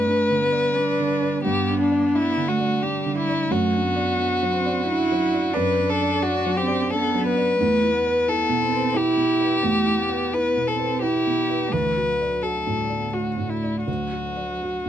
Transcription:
0.00 1.39 G2 medium
0.00 0.41 A3 medium
0.00 0.07 D4 soft
0.00 1.40 B4 medium
0.00 0.20 D5 soft
0.07 0.43 D4 medium
0.30 0.66 D3 medium
0.39 0.77 B3 medium
0.52 0.89 D5 medium
0.75 1.43 D4 loud
0.75 1.12 D4 medium
1.00 1.35 D3 medium
1.22 1.58 D5 medium
1.43 3.47 G2 medium
1.43 2.50 B3 loud
1.43 1.78 G4 medium
1.70 2.05 D4 soft
1.81 2.17 D4 medium
1.92 2.27 D5 medium
2.14 2.50 D4 medium
2.14 2.50 E4 medium
2.37 2.73 D3 medium
2.48 2.81 A3 medium
2.48 2.84 F#4 medium
2.60 2.96 D5 medium
2.80 3.48 G3 loud
2.80 3.19 D4 medium
2.80 3.16 G4 medium
3.06 3.42 D3 medium
3.18 3.53 E4 medium
3.29 3.51 D5 soft
3.48 5.51 F#2 medium
3.48 3.85 A3 medium
3.48 5.56 F#4 medium
3.74 4.10 D4 soft
3.83 4.52 B3 medium
3.96 4.32 D5 medium
4.18 4.54 D4 medium
4.43 4.78 F#3 medium
4.51 4.86 C4 medium
4.66 5.01 D5 medium
4.87 5.24 D4 medium
4.87 5.54 E4 loud
5.12 5.47 F#3 medium
5.34 5.69 D5 medium
5.53 7.56 F#2 medium
5.53 6.57 D4 loud
5.53 5.91 B4 medium
5.80 6.14 D4 medium
5.90 6.24 A4 medium
6.01 6.36 D5 medium
6.23 6.59 D4 medium
6.23 6.58 F#4 medium
6.46 6.82 F#3 medium
6.56 6.92 C4 loud
6.56 6.92 G4 medium
6.68 7.04 D5 medium
6.90 7.58 B3 loud
6.90 7.27 D4 medium
6.90 7.25 A4 medium
7.15 7.51 F#3 medium
7.27 8.30 B4 medium
7.37 7.59 D5 medium
7.59 9.61 E2 medium
7.59 7.93 A3 loud
7.83 8.19 E4 medium
7.92 8.62 B3 medium
8.07 8.42 B4 medium
8.28 8.64 E4 medium
8.28 8.98 A4 medium
8.49 8.86 B2 medium
8.61 8.96 C4 loud
8.72 9.09 B4 medium
8.95 9.64 E4 loud
8.95 9.32 E4 medium
8.95 10.35 G4 medium
9.17 9.54 B2 medium
9.41 9.77 B4 medium
9.63 11.68 E2 medium
9.63 9.99 A3 loud
9.86 10.23 E4 soft
9.97 10.68 B3 medium
10.09 10.46 B4 medium
10.33 10.70 E4 medium
10.33 10.69 B4 medium
10.57 10.93 B2 medium
10.66 11.04 C4 medium
10.66 11.02 A4 medium
10.79 11.16 B4 medium
11.02 11.72 E4 loud
11.02 11.40 E4 soft
11.02 11.74 G4 medium
11.27 11.63 B2 soft
11.49 11.72 B4 medium
11.71 13.84 D2 medium
11.71 12.08 E3 medium
11.71 12.44 B4 medium
11.97 12.33 F#4 soft
12.07 12.78 F#3 medium
12.21 12.57 D5 soft
12.43 12.80 F#4 soft
12.43 13.15 A4 medium
12.67 13.05 A2 soft
12.76 12.95 G3 medium
12.90 13.28 D5 soft
12.96 13.12 B3 medium
13.11 13.87 A3 medium
13.11 13.51 F#4 soft
13.11 13.53 F#4 soft
13.37 13.77 A2 soft
13.50 13.85 E4 soft
13.63 14.03 D5 soft
13.86 14.88 D2 soft
13.86 14.88 F#3 medium
13.86 14.88 F#4 soft
14.12 14.52 F#4 soft
14.37 14.76 D5 soft
14.62 14.88 F#4 soft

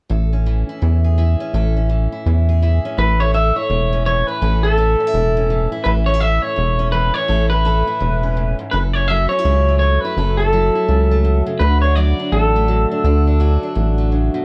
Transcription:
0.10 0.64 A1 medium
0.10 0.81 A2 medium
0.10 1.04 A4 medium
0.33 1.40 C#4 medium
0.46 1.17 E3 medium
0.69 1.18 E4 medium
0.82 1.36 E2 medium
0.82 1.54 A2 medium
1.04 1.53 G#4 medium
1.18 1.88 E3 medium
1.18 2.12 E4 soft
1.40 1.76 C#4 medium
1.54 2.08 A1 medium
1.54 2.25 A2 medium
1.54 2.48 A4 medium
1.77 2.84 C#4 medium
1.90 2.61 E3 medium
2.12 2.62 E4 medium
2.26 2.80 E2 medium
2.26 2.97 A2 medium
2.49 2.97 G#4 medium
2.62 3.33 E3 medium
2.62 2.97 E4 medium
2.85 2.97 C#4 medium
2.98 3.52 A1 medium
2.98 3.69 A2 medium
2.98 3.34 A4 medium
2.98 3.21 B4 medium
3.20 3.56 E4 medium
3.20 3.33 C#5 medium
3.34 4.06 E3 medium
3.34 4.42 A4 medium
3.34 3.56 E5 medium
3.56 4.28 E4 medium
3.56 4.05 C#5 medium
3.70 4.24 E1 medium
3.70 4.41 A2 medium
3.93 5.00 C#4 medium
4.06 4.77 E3 medium
4.06 4.27 C#5 medium
4.27 4.64 E4 medium
4.27 4.65 B4 medium
4.42 4.96 A1 medium
4.42 5.14 A2 medium
4.42 5.85 A4 medium
4.63 4.78 E4 medium
4.63 5.67 A4 medium
4.78 5.50 E3 medium
4.78 5.00 E4 medium
5.00 5.07 C#4 medium
5.07 5.71 E4 soft
5.14 5.68 E1 medium
5.14 5.84 A2 medium
5.37 6.07 C#4 medium
5.50 6.20 E3 medium
5.72 6.07 E4 medium
5.84 6.40 A1 medium
5.84 6.56 A2 medium
5.84 6.21 A4 medium
5.84 5.90 B4 medium
6.06 6.14 C#4 medium
6.06 6.20 C#5 medium
6.14 6.42 E4 soft
6.20 6.92 E3 medium
6.20 7.29 A4 medium
6.20 6.42 E5 medium
6.42 7.15 E4 medium
6.42 6.92 C#5 medium
6.56 7.11 E1 medium
6.56 7.27 A2 medium
6.79 8.23 C#4 medium
6.92 7.65 E3 medium
6.92 7.14 B4 medium
7.14 7.51 E4 medium
7.14 7.49 C#5 medium
7.28 7.83 A1 medium
7.28 7.99 A2 medium
7.28 7.66 A4 medium
7.50 7.87 E4 medium
7.50 8.54 B4 medium
7.65 9.09 E3 medium
7.65 8.73 A4 medium
7.87 8.76 E4 medium
8.00 8.55 E1 medium
8.00 8.36 A2 medium
8.23 9.31 C#4 medium
8.37 8.58 A2 medium
8.59 8.72 G#2 medium
8.71 9.27 F#1 medium
8.71 10.17 F#2 medium
8.71 9.09 A4 medium
8.71 8.78 B4 medium
8.93 9.31 E4 medium
8.93 9.08 C#5 medium
9.08 9.81 F#3 medium
9.08 10.18 A4 medium
9.08 9.29 E5 medium
9.29 9.39 C#4 medium
9.29 9.78 C#5 medium
9.39 10.03 E4 soft
9.45 9.99 C#2 medium
9.45 9.81 C#3 medium
9.68 11.11 A3 medium
9.79 10.43 F#3 medium
9.79 10.01 C#5 medium
10.01 10.39 B4 medium
10.05 10.16 E4 medium
10.17 10.71 F#1 medium
10.17 11.61 F#2 medium
10.17 11.61 A4 medium
10.37 10.52 E4 medium
10.37 11.42 A4 medium
10.53 11.96 F#3 medium
10.53 10.74 E4 medium
10.75 11.59 E4 medium
10.88 11.42 C#2 medium
10.88 11.24 C#3 medium
11.11 12.55 A3 medium
11.25 11.46 B2 medium
11.46 11.60 C#3 medium
11.59 12.14 D2 medium
11.59 13.03 D3 medium
11.59 11.97 F#4 medium
11.59 11.81 B4 medium
11.82 12.19 D4 medium
11.82 11.95 C#5 medium
11.95 12.67 F#3 medium
11.95 13.04 F#4 medium
11.95 12.32 D5 medium
12.19 12.90 D4 medium
12.32 12.86 A1 medium
12.32 13.02 A2 medium
12.32 14.08 A4 medium
12.56 13.98 A3 medium
12.68 13.02 F#3 medium
12.91 13.03 D4 medium
13.04 13.58 D2 medium
13.04 14.12 D3 medium
13.04 13.39 F#4 medium
13.27 13.62 D4 medium
13.40 14.45 F#3 medium
13.40 14.45 F#4 medium
13.63 14.45 D4 medium
13.75 14.30 A1 medium
13.75 14.45 A2 medium
13.98 14.45 A3 medium
14.12 14.34 C#3 medium
14.34 14.45 B2 medium

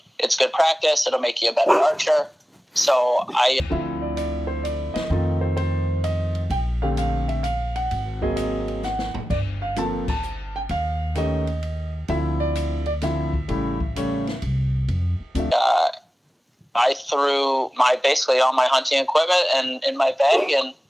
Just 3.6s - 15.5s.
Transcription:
3.70 4.92 D2 medium
3.70 5.01 D3 medium
3.70 5.01 F3 medium
3.70 5.01 C4 medium
3.70 5.02 E4 medium
3.70 3.79 E5 medium
4.02 4.15 D5 medium
4.16 4.49 D5 medium
4.16 hi-hat pedal medium
4.16 ride medium
4.47 4.64 C5 medium
4.63 4.93 D5 medium
4.63 hi-hat pedal medium
4.63 ride medium
4.94 5.43 D#5 medium
4.94 muted upright bass stroke soft
4.94 snare medium
4.94 ride medium
5.10 6.46 F2 medium
5.10 6.41 D#3 medium
5.10 6.41 A3 medium
5.10 6.42 C4 medium
5.10 6.42 F4 medium
5.41 5.55 C5 medium
5.57 6.00 C5 medium
5.57 ride medium
6.04 6.40 D#5 medium
6.04 hi-hat pedal medium
6.04 ride medium
6.35 ride medium
6.50 7.86 A#1 medium
6.50 6.58 G5 loud
6.50 ride medium
6.82 7.41 D3 medium
6.82 7.41 A3 medium
6.82 7.41 C4 medium
6.82 7.41 G4 medium
6.82 6.87 F5 medium
6.97 7.27 F5 loud
6.97 hi-hat pedal medium
6.97 ride medium
7.28 7.43 E5 medium
7.28 ride soft
7.43 7.76 F5 medium
7.43 hi-hat pedal medium
7.43 ride medium
7.76 8.19 F#5 loud
7.76 ride medium
7.91 9.11 G#1 medium
7.91 ride medium
8.22 8.81 F#3 medium
8.22 8.81 A#3 medium
8.22 8.81 C4 medium
8.22 8.81 G#4 medium
8.22 8.35 D#5 medium
8.22 kick medium
8.36 8.85 D#5 medium
8.36 hi-hat pedal medium
8.36 ride medium
8.68 ride soft
8.83 9.20 F#5 medium
8.83 snare medium
8.83 hi-hat pedal medium
8.99 snare medium
9.14 muted upright bass stroke soft
9.14 floor tom medium
9.30 10.66 G1 medium
9.30 9.37 D5 medium
9.30 kick medium
9.30 crash medium
9.62 9.77 F5 medium
9.76 10.05 F3 medium
9.76 10.05 A#3 medium
9.76 10.05 C4 medium
9.76 10.05 A4 medium
9.76 9.85 A5 loud
9.76 hi-hat pedal medium
9.76 ride medium
10.08 10.52 A5 loud
10.08 kick medium
10.08 crash medium
10.23 hi-hat pedal medium
10.56 10.61 G5 loud
10.69 12.05 D#2 medium
10.69 11.14 F5 loud
10.69 ride medium
11.15 11.44 D#3 medium
11.15 11.44 A3 medium
11.15 11.44 C#4 medium
11.15 11.44 G4 medium
11.15 11.91 D#5 medium
11.15 hi-hat pedal medium
11.15 ride medium
11.47 ride soft
11.63 ride medium
12.08 13.45 D2 medium
12.08 12.80 D3 medium
12.08 12.80 F3 medium
12.08 12.81 C4 medium
12.08 12.81 E4 medium
12.08 12.17 E5 loud
12.08 ride medium
12.40 12.85 D5 loud
12.55 hi-hat pedal medium
12.55 ride medium
12.86 12.91 D5 loud
12.86 ride soft
13.01 13.30 D3 medium
13.01 13.30 F3 medium
13.01 13.31 C4 medium
13.01 13.31 E4 medium
13.01 14.39 E5 medium
13.01 snare soft
13.01 hi-hat pedal medium
13.01 ride medium
13.34 kick medium
13.48 14.38 A1 medium
13.48 13.76 C#3 medium
13.48 13.77 G3 medium
13.48 13.77 A3 medium
13.48 13.77 E4 medium
13.48 ride medium
13.80 kick medium
13.95 14.23 C#3 medium
13.95 14.24 G3 medium
13.95 14.24 A3 medium
13.95 14.24 C#4 medium
13.95 hi-hat pedal medium
13.95 ride medium
14.27 snare medium
14.27 ride soft
14.42 14.85 C2 medium
14.42 ride medium
14.88 15.17 F2 medium
14.88 ride medium
15.20 muted upright bass stroke soft
15.35 15.51 D2 medium
15.35 15.51 C3 medium
15.35 15.51 F3 medium
15.35 15.51 A3 medium
15.35 15.51 D4 medium
15.35 hi-hat pedal medium
15.35 ride medium
15.39 15.51 E5 medium

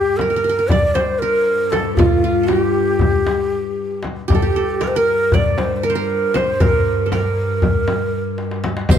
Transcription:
0.00 4.30 G2 medium
0.00 0.18 G4 medium
0.00 0.95 G4 medium
0.17 0.70 A#4 medium
0.17 darbuka tek medium
0.17 frame drum medium
0.21 0.30 A#4 medium
0.30 0.36 A#4 soft
0.36 0.44 A#4 medium
0.44 0.49 A#4 medium
0.44 darbuka ka soft
0.49 0.58 A#4 medium
0.59 1.22 A#4 medium
0.68 0.96 D5 loud
0.68 1.70 D5 medium
0.68 darbuka dum medium
0.68 frame drum medium
0.95 1.20 C5 medium
0.95 2.01 C5 medium
0.95 darbuka tek medium
0.95 frame drum medium
1.19 1.72 A#4 medium
1.19 1.79 A#4 medium
1.19 darbuka ka soft
1.71 1.96 A4 medium
1.71 2.43 A4 medium
1.71 darbuka tek medium
1.71 frame drum medium
1.85 darbuka ka soft
1.96 2.49 F4 medium
1.96 2.23 F4 medium
1.96 darbuka dum medium
1.96 frame drum loud
2.10 darbuka ka soft
2.24 3.59 F4 medium
2.43 3.60 A4 soft
2.48 2.62 F#4 medium
2.48 3.99 G4 medium
2.48 darbuka tek medium
2.48 frame drum medium
2.62 4.03 G4 medium
2.75 darbuka ka soft
2.99 darbuka dum medium
2.99 frame drum medium
3.26 darbuka tek medium
3.26 frame drum medium
3.52 darbuka ka soft
4.03 darbuka tek medium
4.03 frame drum medium
4.17 darbuka ka soft
4.28 8.90 G2 medium
4.28 4.42 G4 medium
4.28 darbuka dum medium
4.28 frame drum medium
4.32 4.85 G4 medium
4.32 4.56 A4 medium
4.42 5.68 G4 medium
4.42 darbuka ka soft
4.56 4.87 A4 medium
4.81 4.96 A#4 medium
4.81 4.89 A#4 medium
4.81 darbuka tek medium
4.81 frame drum medium
4.88 4.98 C5 medium
4.96 5.83 A#4 medium
4.96 5.36 A#4 loud
5.07 darbuka ka soft
5.32 6.32 D5 medium
5.32 5.60 D5 loud
5.32 darbuka dum medium
5.32 frame drum medium
5.58 5.76 C5 medium
5.58 darbuka tek medium
5.58 frame drum medium
5.76 5.86 C5 medium
5.83 5.95 A#4 medium
5.83 6.38 A#4 medium
5.83 darbuka ka soft
5.90 6.34 C5 medium
5.95 6.60 A#4 medium
6.34 7.40 C5 medium
6.34 6.63 C5 medium
6.34 darbuka tek medium
6.34 frame drum medium
6.47 darbuka ka soft
6.60 7.12 A#4 medium
6.60 darbuka dum medium
6.60 frame drum medium
6.74 darbuka ka soft
6.86 darbuka ka soft
7.06 7.18 A4 soft
7.12 8.61 A#4 medium
7.12 darbuka tek medium
7.12 frame drum medium
7.37 darbuka ka soft
7.62 darbuka dum medium
7.62 frame drum medium
7.88 darbuka tek medium
7.88 frame drum medium
8.13 darbuka ka soft
8.38 darbuka tek soft
8.51 darbuka ka medium
8.64 darbuka tek medium
8.64 frame drum medium
8.77 darbuka ka medium
8.89 8.98 G2 medium
8.89 8.98 C5 medium
8.89 riq medium
8.89 frame drum loud
8.89 darbuka dum medium

